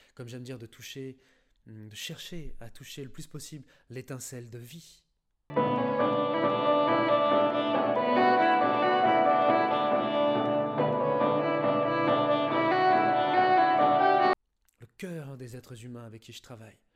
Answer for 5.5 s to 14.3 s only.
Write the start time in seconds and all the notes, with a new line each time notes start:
5.56 D2 B3 B4, frame drum
5.78 C#4 C#5
5.99 D4 D5, frame drum
6.32 E4 E5
6.42 D4 D5, frame drum
6.65 D5, frame drum
6.87 E4 E5, frame drum
7.08 D4 D5
7.31 E5, frame drum
7.52 D4 D5
7.74 C#4 C#5, frame drum
7.95 B3 B4, frame drum
8.16 F#4 F#5, frame drum
8.38 E4
8.59 D4 D5, frame drum
8.82 F#4 F#5
9.02 E4 E5, frame drum
9.25 D4 D5, frame drum
9.47 E4 E5, frame drum
9.70 D4 D5
9.92 D4 D5, frame drum
10.15 frame drum
10.35 frame drum
10.77 D2 B3 B4, frame drum
10.98 C#4 C#5
11.20 D4 D5, frame drum
11.41 E4 E5
11.63 D4 D5, frame drum
11.85 E4 E5, frame drum
12.07 D4 D5, frame drum
12.28 D4 D5
12.49 E4 E5, frame drum
12.71 F#4 F#5
12.92 E4 E5, frame drum
13.08 E5
13.15 D4, frame drum
13.24 E5
13.33 F#4 F#5
13.38 frame drum
13.57 E4 E5
13.78 D4 D5, frame drum
13.99 G4 G5
14.21 F#4 F#5
14.25 frame drum